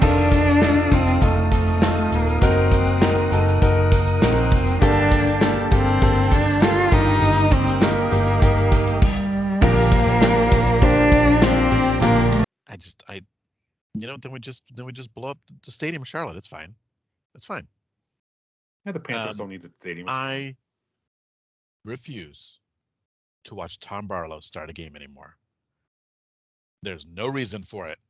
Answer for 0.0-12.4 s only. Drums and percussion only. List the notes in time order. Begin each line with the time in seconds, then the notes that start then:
0.02 kick, crash
0.17 closed hi-hat
0.32 kick, closed hi-hat
0.47 closed hi-hat
0.62 snare
0.92 kick, snare, closed hi-hat
1.07 closed hi-hat
1.22 kick, closed hi-hat
1.52 kick, closed hi-hat
1.67 closed hi-hat
1.82 snare
1.97 closed hi-hat
2.12 closed hi-hat
2.27 closed hi-hat
2.42 kick, closed hi-hat
2.72 kick, closed hi-hat
2.87 closed hi-hat
3.02 snare
3.32 closed hi-hat
3.47 closed hi-hat
3.62 kick, closed hi-hat
3.92 kick, closed hi-hat
4.07 closed hi-hat
4.22 snare
4.37 closed hi-hat
4.52 kick, closed hi-hat
4.67 closed hi-hat
4.82 kick, closed hi-hat
4.97 closed hi-hat
5.12 kick, closed hi-hat
5.27 closed hi-hat
5.41 snare
5.72 kick, snare, closed hi-hat
5.87 closed hi-hat
6.02 kick, closed hi-hat
6.17 closed hi-hat
6.32 kick, closed hi-hat
6.47 closed hi-hat
6.62 snare
6.92 kick, closed hi-hat
7.07 closed hi-hat
7.22 closed hi-hat
7.37 closed hi-hat
7.52 kick, closed hi-hat
7.67 closed hi-hat
7.82 snare
8.12 closed hi-hat
8.27 closed hi-hat
8.42 kick, closed hi-hat
8.57 closed hi-hat
8.72 kick, closed hi-hat
8.87 closed hi-hat
9.02 kick, crash
9.62 kick, crash
9.92 kick, ride
10.22 snare, ride
10.52 kick, snare, ride
10.67 ride
10.82 kick, ride
11.12 kick, ride
11.27 ride
11.42 snare, ride
11.72 open hi-hat, ride
12.02 hi-hat pedal, ride
12.32 ride